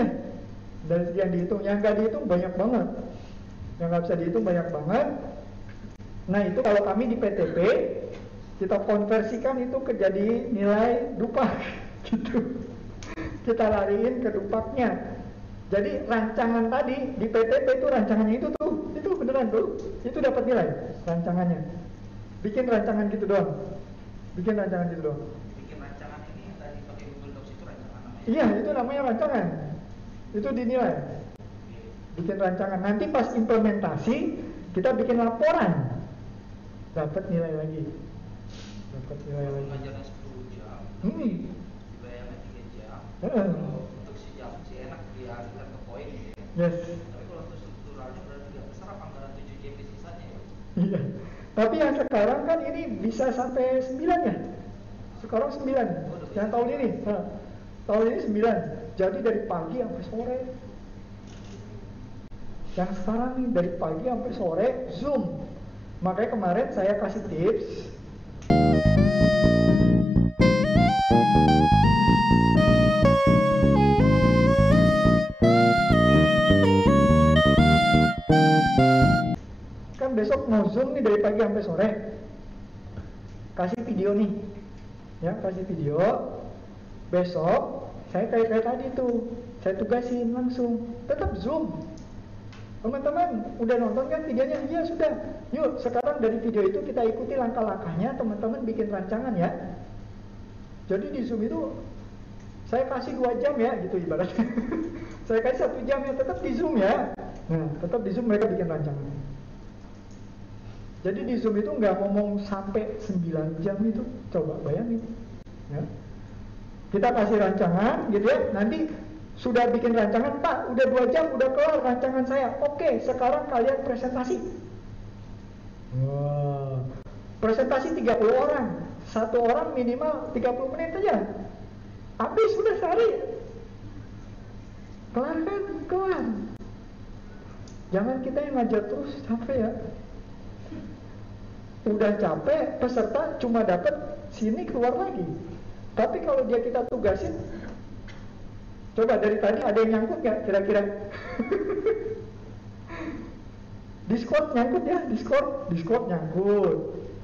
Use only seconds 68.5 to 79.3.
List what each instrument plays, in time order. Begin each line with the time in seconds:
Already playing: reed electric piano C3 F3 G3 G#3 F4
68.50 fretless electric bass D#2, soprano saxophone F5
68.73 soprano saxophone D#5
68.85 fretless electric bass G#1
68.96 reed electric piano C3 F3 G3 G#3 F4, soprano saxophone D#5
69.09 muted fretless electric bass stroke
69.21 fretless electric bass A#1
69.33 muted fretless electric bass stroke
69.44 fretless electric bass A#1
69.68 reed electric piano C3 F3 G3 G#3 D#4
69.80 fretless electric bass A#1
70.16 fretless electric bass A#1
70.39 fretless electric bass A#1, reed electric piano C3 F3 G3 G#3 D#4, soprano saxophone C5
70.64 soprano saxophone D#5, muted fretless electric bass stroke
70.75 fretless electric bass A#1, soprano saxophone F5
70.89 soprano saxophone G5
70.99 muted fretless electric bass stroke
71.11 fretless electric bass A#2, reed electric piano C3 F3 G3 G#3 D#4, soprano saxophone G#5
71.35 fretless electric bass D#2
71.48 soprano saxophone G5
71.60 soprano saxophone G#5
71.72 fretless electric bass G#1
71.83 reed electric piano C3 F3 G3 G#3 A#3, soprano saxophone A#5
71.96 muted fretless electric bass stroke
72.08 fretless electric bass A#1
72.19 muted fretless electric bass stroke
72.31 fretless electric bass A#1
72.55 reed electric piano C3 F3 G3 G#3 D#4, soprano saxophone D#5, flute D#6
72.68 fretless electric bass A#1
73.02 fretless electric bass A#1, soprano saxophone C#5, flute C#6
73.27 fretless electric bass A#1, reed electric piano C3 C#3 F3 G#3 D#4
73.51 muted fretless electric bass stroke
73.63 fretless electric bass C#2
73.76 soprano saxophone G#4, flute G#5
73.98 fretless electric bass G#1, reed electric piano C#3 F3 G#3 C4 D#4, soprano saxophone C5, flute C6
74.22 fretless electric bass A#1
74.47 soprano saxophone C#5, flute C#6
74.58 fretless electric bass G#1
74.70 fretless electric bass A#1, reed electric piano C#3 F3 G#3 C4 D#4, soprano saxophone D#5, flute D#6
74.94 muted fretless electric bass stroke
75.05 fretless electric bass A#1
75.30 muted fretless electric bass stroke
75.42 fretless electric bass A#2, reed electric piano C#3 F3 G#3 C4 F4, soprano saxophone F5, flute F6
75.78 muted fretless electric bass stroke
75.90 fretless electric bass A#1, soprano saxophone D#5, flute D#6
76.14 fretless electric bass D#2, reed electric piano C#3 F3 G3 A#3 D#4
76.38 muted fretless electric bass stroke
76.50 fretless electric bass G2
76.64 soprano saxophone A#4, flute A#5
76.86 fretless electric bass C#2, reed electric piano C#3 F3 G3 A#3 D#4, soprano saxophone C#5, flute C#6
77.09 fretless electric bass D#2
77.36 soprano saxophone D#5, flute D#6
77.45 fretless electric bass C#2
77.57 fretless electric bass D#2, reed electric piano C#3 F3 G3 A#3 D#4, soprano saxophone F5, flute F6
77.82 muted fretless electric bass stroke
77.94 fretless electric bass D#2
78.18 muted fretless electric bass stroke
78.29 reed electric piano C#3 F3 G3 A#3 C#4, fretless electric bass D#3, soprano saxophone G5, flute G6
78.66 muted fretless electric bass stroke
78.78 fretless electric bass C3, soprano saxophone F5, flute F6
79.01 fretless electric bass G#1, reed electric piano C3 F3 F#3 A#3 D#4
79.26 muted fretless electric bass stroke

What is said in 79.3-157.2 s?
Kan besok mau Zoom nih dari pagi sampai sore. Kasih video nih. Ya, kasih video. Besok saya kayak kayak tadi tuh. Saya tugasin langsung. Tetap Zoom. Teman-teman udah nonton kan videonya? Iya sudah. Yuk sekarang dari video itu kita ikuti langkah-langkahnya. Teman-teman bikin rancangan ya. Jadi di Zoom itu saya kasih dua jam ya gitu ibaratnya. saya kasih satu jam ya tetap di Zoom ya. Nah tetap di Zoom mereka bikin rancangan. Jadi di Zoom itu nggak ngomong sampai 9 jam itu. Coba bayangin. Ya. Kita kasih rancangan gitu ya. Nanti sudah bikin rancangan, Pak, udah dua jam, udah kelar rancangan saya. Oke, sekarang kalian presentasi. Wah, presentasi 30 orang. Satu orang minimal 30 menit aja. Habis sudah sehari. Kelar kan? Kelar. Jangan kita yang ngajar terus capek ya. Udah capek, peserta cuma dapat sini keluar lagi. Tapi kalau dia kita tugasin, Coba dari tadi ada yang nyangkut nggak kira-kira? Discord nyangkut ya, Discord, Discord nyangkut.